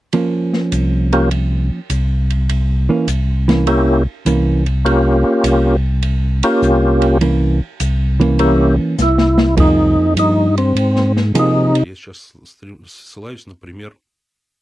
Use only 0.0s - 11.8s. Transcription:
0.13 1.79 F3 soft
0.13 1.79 A#3 soft
0.13 1.79 C#4 soft
0.13 ride soft
0.53 snare soft
0.72 1.71 C2 medium
0.72 hi-hat pedal soft
0.72 ride soft
1.12 1.29 A#3 soft
1.12 1.29 C#4 soft
1.12 1.30 F4 soft
1.12 1.29 G4 medium
1.12 ride soft
1.31 ride soft
1.90 2.89 C2 medium
1.90 hi-hat pedal soft
1.90 ride soft
2.30 ride soft
2.49 ride soft
2.89 3.06 E3 soft
2.89 3.06 A#3 medium
2.89 3.07 C#4 medium
3.07 4.07 C2 medium
3.07 hi-hat pedal soft
3.07 ride soft
3.48 3.65 E3 medium
3.48 3.66 A#3 medium
3.48 3.66 C#4 medium
3.48 snare soft
3.48 ride soft
3.67 4.03 A#3 soft
3.67 4.03 C#4 soft
3.67 4.03 E4 soft
3.67 4.03 G4 medium
3.67 ride soft
4.25 5.25 C2 medium
4.25 4.62 E3 soft
4.25 4.63 A#3 soft
4.25 4.63 C#4 soft
4.25 hi-hat pedal soft
4.25 ride soft
4.66 ride soft
4.85 5.76 A#3 soft
4.85 5.76 C#4 soft
4.85 5.77 F4 soft
4.85 5.77 G4 soft
4.85 ride soft
5.43 6.43 C2 medium
5.43 hi-hat pedal medium
5.43 ride medium
6.02 ride soft
6.43 7.18 A#3 medium
6.43 7.18 C#4 medium
6.43 7.18 F4 medium
6.43 7.18 G4 medium
6.43 ride soft
6.62 7.61 C2 medium
6.62 hi-hat pedal soft
7.02 ride soft
7.21 7.57 E3 soft
7.21 7.58 A#3 soft
7.21 7.58 C#4 soft
7.21 ride soft
7.80 8.79 C2 medium
7.80 hi-hat pedal medium
7.80 ride medium
8.20 8.94 E3 medium
8.20 8.95 A#3 medium
8.20 8.95 C#4 medium
8.20 ride soft
8.39 8.76 A#3 soft
8.39 8.76 C#4 soft
8.39 8.76 E4 soft
8.39 8.76 G4 medium
8.39 ride soft
8.98 9.97 C2 medium
8.98 9.55 E4 medium
8.98 snare soft
8.98 hi-hat pedal medium
9.18 snare soft
9.38 snare medium
9.57 10.15 F2 medium
9.57 10.48 F3 soft
9.57 10.48 A#3 soft
9.57 10.49 D#4 soft
9.57 10.14 D#4 medium
9.57 10.49 G#4 soft
9.57 kick medium
9.57 ride medium
10.15 10.73 G2 medium
10.15 hi-hat pedal soft
10.15 ride medium
10.19 10.55 D#4 medium
10.57 11.12 C4 medium
10.57 ride soft
10.75 11.32 G#2 medium
10.75 ride soft
10.96 snare soft
11.17 snare soft
11.34 11.84 C3 medium
11.34 11.71 F3 soft
11.34 11.71 A#3 soft
11.34 11.71 D#4 soft
11.34 11.71 G#4 soft
11.34 hi-hat pedal soft
11.34 ride medium
11.39 11.84 D#4 medium
11.75 ride soft

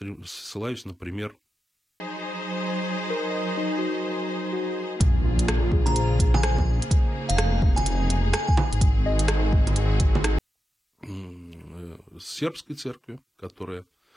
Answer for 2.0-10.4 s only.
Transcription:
2.00 4.97 F#3 medium
2.00 4.97 D#4 medium
2.00 4.97 G#4 medium
2.00 4.97 C5 medium
2.00 5.02 C5 medium
3.10 3.63 A#4 medium
3.30 3.77 D#5 soft
3.57 4.11 D#4 medium
3.78 4.25 F#4 soft
4.52 5.06 F#4 medium
5.00 6.80 A#1 loud
5.00 8.78 C#3 medium
5.00 8.78 A#3 medium
5.00 6.89 F4 medium
5.00 10.39 G#4 medium
5.00 kick loud
5.00 closed hi-hat medium
5.00 impact medium
5.24 5.77 F4 medium
5.39 closed hi-hat medium
5.48 cross-stick loud
5.48 closed hi-hat medium
5.72 6.25 G#4 medium
5.72 kick loud
5.86 6.11 A#5 medium
5.86 closed hi-hat soft
5.86 low bongo soft
5.92 6.39 C5 medium
5.96 closed hi-hat medium
6.19 kick loud
6.19 closed hi-hat medium
6.34 6.59 G#5 medium
6.34 low bongo medium
6.43 6.97 C5 medium
6.43 cross-stick loud
6.43 closed hi-hat medium
6.58 kick medium
6.58 low bongo soft
6.82 closed hi-hat soft
6.91 8.79 D#4 medium
6.91 kick loud
6.91 closed hi-hat medium
7.29 8.33 F1 medium
7.29 7.35 F5 medium
7.29 closed hi-hat medium
7.37 7.47 F5 medium
7.37 cross-stick loud
7.37 closed hi-hat medium
7.62 kick loud
7.76 8.01 G#5 medium
7.76 closed hi-hat soft
7.76 low bongo soft
7.86 closed hi-hat medium
8.10 closed hi-hat medium
8.33 8.43 G#5 medium
8.33 cross-stick loud
8.33 closed hi-hat medium
8.47 8.54 G#5 medium
8.47 kick loud
8.57 low bongo medium
8.72 8.81 G#1 loud
8.72 closed hi-hat soft
8.81 10.39 G#1 loud
8.81 10.39 D#3 medium
8.81 10.39 C4 medium
8.81 10.39 F#4 medium
8.81 kick loud
8.81 closed hi-hat medium
9.06 9.59 D#5 medium
9.19 closed hi-hat medium
9.28 cross-stick loud
9.28 closed hi-hat medium
9.53 kick loud
9.67 closed hi-hat soft
9.67 low bongo soft
9.76 10.30 G#4 medium
9.76 closed hi-hat medium
10.00 kick loud
10.00 closed hi-hat medium
10.15 low bongo medium
10.24 10.39 D#4 medium
10.24 cross-stick loud
10.24 closed hi-hat medium

